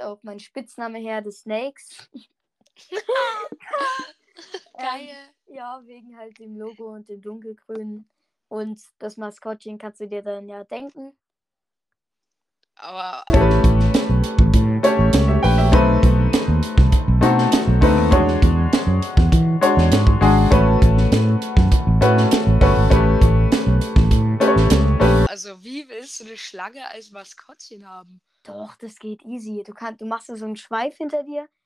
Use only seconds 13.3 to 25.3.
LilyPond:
<<
  \new Staff \with { instrumentName = "Grand piano" } { \time 4/4 \key a \major \tempo 4 = 100 << { <e' cis''>16 r2. <g' e''>16 <b' g''>16 <g' e''>16~ | <g' e''>16 r2. r8. | r1 | r1 |
r1 | } \\ { <a cis' g' a' b'>2 r8 <a cis' g' cis''>4 r8 | <a c' dis' b'>2 r8 <a c' dis' fis'>4 <a c' dis' b'>8 | <gis d' fis' cis''>2 r8 <gis d' fis' cis''>4 <gis d' fis' gis'>8 | <a cis' fis' b'>2 r8 <a cis' fis' b'>4 <a cis' fis' b'>8 |
<a cis' g' b'>2 r8 <a cis' g' b' cis''>4 <a cis' g' b'>8 | } >> }
  \new Staff \with { instrumentName = "Fretless electric bass" } { \clef bass \time 4/4 \key a \major a,,8 a,,8 r16 b,,16 r16 a,,16 a,8 r16 a,,16 cis,8 bes,,8 | b,,8 b,,8 r16 dis,16 r16 c,16 r16 b,,16 b,8 r16 b,,16 d,16 dis,16 | e,8 e,8 r16 fis,16 r16 e,16 e8 r16 e,16 gis,8 gis,,8 | a,,8 a,,8 a,8 r16 fis,16 r16 a,,16 a,8 r16 a,,16 g,,16 gis,,16 |
a,,8 a,,8 r16 b,,16 r16 a,,16 a,8 r16 a,,16 cis,8 bes,,8 | }
  \new DrumStaff \with { instrumentName = "Drums" } \drummode { \time 4/4 <hh bd>16 sn16 <hh bd>16 sn16 <hh sn>8 hh16 bd16 <hh bd>8 hh8 <hh sn>8 hho8 | <hh bd>8 <hh bd>8 <hh sn>8 hh16 <bd sn>16 <hh bd>8 hh16 sn16 <hh sn>8 <hho bd>8 | <hh bd>16 sn16 <hh bd>8 <hh sn>8 hh16 <bd sn>16 <hh bd>8 hh16 sn16 <hh sn>16 bd16 hho8 | <hh bd>8 <hh bd>16 sn16 <hh sn>8 hh16 <bd sn>16 <hh bd>8 hh16 sn16 <hh sn>8 <hho bd>8 |
<hh bd>8 <hh bd>8 <hh sn>8 hh16 <bd sn>16 <hh bd>8 hh16 sn16 <hh sn>8 hho8 | }
>>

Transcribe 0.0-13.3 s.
auch mein Spitzname her, des Snakes. Geil. Ähm, ja, wegen halt dem Logo und dem Dunkelgrün. Und das Maskottchen kannst du dir dann ja denken. Aber